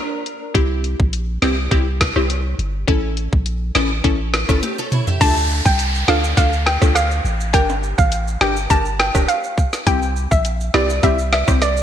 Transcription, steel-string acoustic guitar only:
Already playing: D4 A#4
4.49 C#4 A4
4.63 G4
4.78 C#4 A4
4.92 E4 C#5
5.07 G4 E5

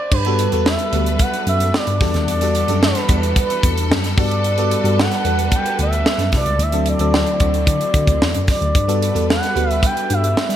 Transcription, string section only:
0.12 G3 D4 A4 B4
2.00 E3 G3 B3 A4
4.16 G3 D4 B4
6.59 D3 A3 C4 E4
8.73 G3 D4 A4 B4

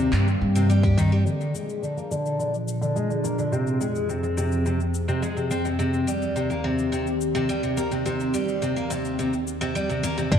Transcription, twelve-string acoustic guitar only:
Already playing: C3
0.13 C3
0.55 C3
0.70 G3
0.84 G4
0.98 D#3
1.12 G3
1.26 D3
1.54 G#3
1.82 D3
1.97 A#3
2.11 D3
2.39 D3
2.81 D3
2.96 G#3
3.10 D3
3.24 A#3
3.38 D3
3.52 C3
3.81 G#3
4.09 C3
4.23 C4
4.37 C3
4.66 C3
5.08 C3
5.22 G#3
5.36 C3
5.51 C4
5.65 C3
5.79 C3
6.07 G3
6.36 C3
6.50 A#3
6.64 C3
6.92 C3
7.35 C3
7.49 G3
7.63 C3
7.77 A#3
7.91 C3
8.06 C3
8.34 G3
8.62 C3
8.76 A#3
8.90 C3
9.19 C3
9.61 C3
9.75 G3
9.89 C3
10.03 A#3
10.18 C3
10.32 D3

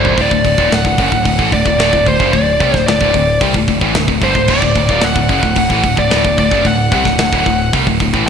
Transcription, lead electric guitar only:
Already playing: C5 D5
0.21 D5
0.74 F#5
1.26 F#5
1.53 D5
2.08 C5
2.33 D5
2.87 D5
4.24 C5
4.51 D5
5.04 F#5
5.58 F#5
5.99 D5
6.39 D5
6.66 F#5
6.94 F#5

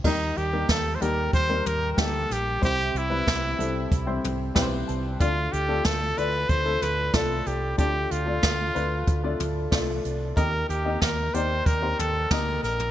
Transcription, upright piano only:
0.04 D#3 G3 A#3 D#4 A#4
0.53 G3 A#3 D#4 A#4
1.01 G3 A#3 D#4 G4
1.49 G3 A#3 D#4 A#4
1.97 G3 A#3 D#4 G4
2.61 C3 G3 C4 E4 C5
3.09 G3 C4 E4 B4
3.58 G3 C4 E4 A4
4.06 G3 C4 E4 C5
4.55 G3 C4 E4 B4 G5
4.62 C5
4.88 A5
5.20 D3 A3 D4 F4 D5
5.68 A3 D4 F4 A4
6.17 A3 D4 F4 D5
6.65 A3 D4 F4 A4
7.13 A3 D4 F4 D5
7.77 D3 A3 D4 F4 D5
8.26 A3 D4 F4 D5
8.75 A3 D4 F4 B4
9.23 A3 D4 F4 D5
9.71 A3 D4 F4 D5
10.36 D#3 A#3 D#4 G4 D#5
10.85 A#3 D#4 G4 D#5
11.34 A#3 D#4 G4 D5
11.82 A#3 D#4 G4 C5
12.31 A#3 D#4 G4 D#5

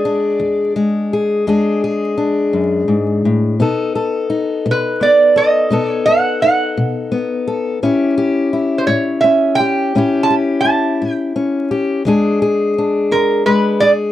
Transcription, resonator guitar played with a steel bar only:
Already playing: D5
4.71 B4
5.03 D5
5.37 D#5
5.90 C#5
6.06 F#5
6.42 F#5
8.78 C5
8.87 C#5
9.21 E5
9.55 G5
10.23 A5
10.61 A5
11.12 G5
13.12 A#4
13.46 B4
13.80 D5

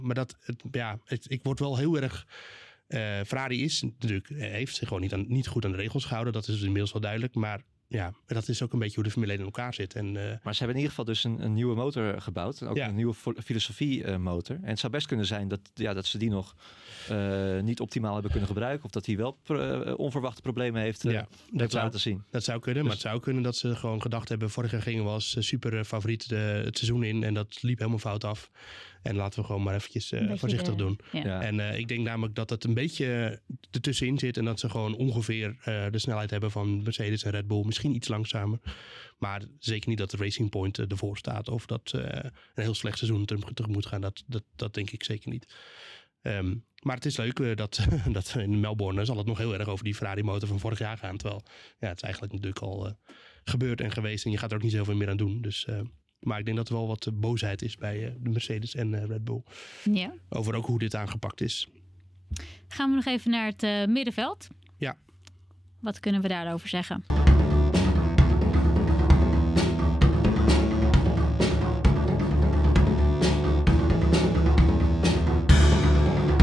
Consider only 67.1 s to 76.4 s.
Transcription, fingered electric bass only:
Already playing: D3
67.27 D2
67.72 F#2
67.95 E2
68.18 E2
68.41 E2
69.10 E2
70.02 A1
70.25 A2
70.94 A1
71.85 D2
72.08 D2
72.76 D2
73.67 E2
73.90 E3
74.58 E2
75.49 D2

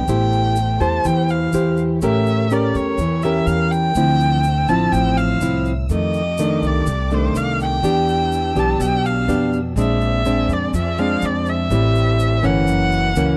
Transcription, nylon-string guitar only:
0.09 A3 E4 G4 C5
0.81 E4 G4 C5
1.05 E3
1.54 E4 G4 C5
2.02 A3 C#4 G4 A#4
2.52 C#4 G4 A#4
3.01 E3
3.24 C#4 G4 A#4
3.96 D3 F3 C4 E4
4.69 F3 C4 E4
4.94 A2
5.42 F3 C4 E4
5.90 F2 D#3 A3
6.39 D#3 A3 D4
6.87 C3
7.11 D#3 A3 D4
7.83 E3 B3 D4 G4
8.56 B3 D4 G4
8.79 B2
9.28 B3 D4 G4
9.77 A#2 G#3 C4 D4
10.26 G#3 C4 D4
10.75 F3
10.99 G#3 C4 D4
11.71 A2 G3 C4 E4
12.43 E3 A#3 C#4
12.68 F#2
13.17 E3 A#3 C#4

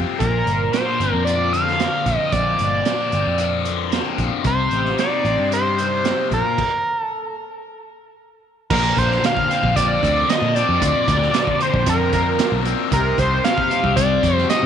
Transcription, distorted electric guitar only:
Already playing: G3 C4 F4
0.21 A#2
0.73 D4
1.00 C4
1.26 F3
1.52 D3
1.79 C4
2.06 F3
2.33 A#2
2.86 D4
3.13 C4
3.38 F3
3.65 D3
3.91 C4
4.19 F3
4.46 C3
4.98 D#4
5.25 C4
5.51 G3
5.79 C3
6.05 C4
6.32 A#2
8.71 A#2
8.97 D3
9.23 D3
9.49 C4
9.76 F3
10.03 C4
10.28 D4
10.56 C4
10.81 A#2
11.07 D3
11.34 D3
11.60 C4
11.86 F3
12.13 C4
12.39 D4
12.66 C4
12.93 C3
13.20 G3
13.46 C3
13.71 C4
13.98 G3
14.24 C4
14.49 D#4

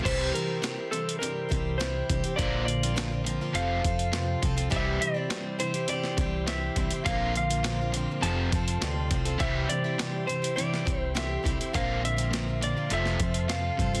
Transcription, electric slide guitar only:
0.05 C5
0.34 A#4
0.91 A4
1.19 A#4
1.78 C5
2.36 D5
2.65 D5
3.55 F5
4.76 E5
5.01 D5
5.60 C5
5.89 D5
6.48 E5
7.06 F5
7.37 F5
8.22 A5
9.40 E5
9.69 D5
10.27 C5
10.56 D5
10.99 C5
11.18 E5
11.75 F5
12.05 E5
12.64 D5
12.93 E5
13.50 F5

